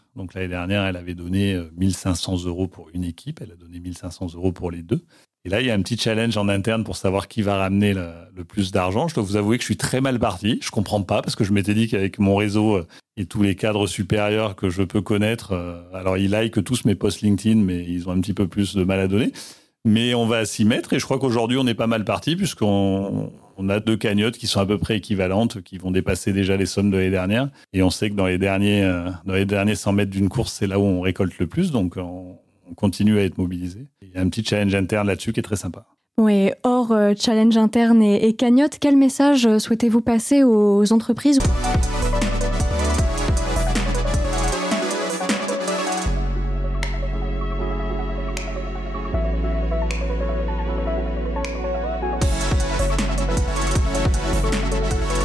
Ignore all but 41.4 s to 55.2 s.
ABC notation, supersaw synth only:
X:1
M:4/4
L:1/16
Q:"Swing 16ths" 1/4=156
K:F#m
V:1 name="Supersaw synth"
[F,B,Dd]3 [F,DA]3 [F,B,DAe]6 [F,B,DAf] [F,B,DAd]3 | [F,DEGc]3 [F,B]3 [F,DEGd]6 [F,DEGe] [F,DEGc]3 | [F,DEGc]3 [F,DEGB]3 [F,DEGd]6 [F,DEGe] [F,DEGc]3 | z16 |
z16 | z16 | z16 | [F,CEAc]3 [F,CEAB]3 [F,CEAe]6 [F,CAf] [F,CEAc]3 |
[F,CEAc]3 [F,CEAB]3 [F,CEAe]6 [F,CEAf] [F,CEAc]3 |]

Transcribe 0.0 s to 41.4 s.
Donc, l'année dernière, elle avait donné euh, 1500 euros pour une équipe. Elle a donné 1500 euros pour les deux. Et là, il y a un petit challenge en interne pour savoir qui va ramener le, plus d'argent. Je dois vous avouer que je suis très mal parti. Je comprends pas parce que je m'étais dit qu'avec mon réseau euh, et tous les cadres supérieurs que je peux connaître, euh, alors ils like tous mes posts LinkedIn, mais ils ont un petit peu plus de mal à donner. Mais on va s'y mettre et je crois qu'aujourd'hui on est pas mal parti puisqu'on on a deux cagnottes qui sont à peu près équivalentes, qui vont dépasser déjà les sommes de l'année dernière. Et on sait que dans les derniers, euh, dans les derniers 100 mètres d'une course, c'est là où on récolte le plus. Donc on, on continue à être mobilisé. Il y a un petit challenge interne là-dessus qui est très sympa. Oui, hors euh, challenge interne et, et cagnotte, quel message euh, souhaitez-vous passer aux entreprises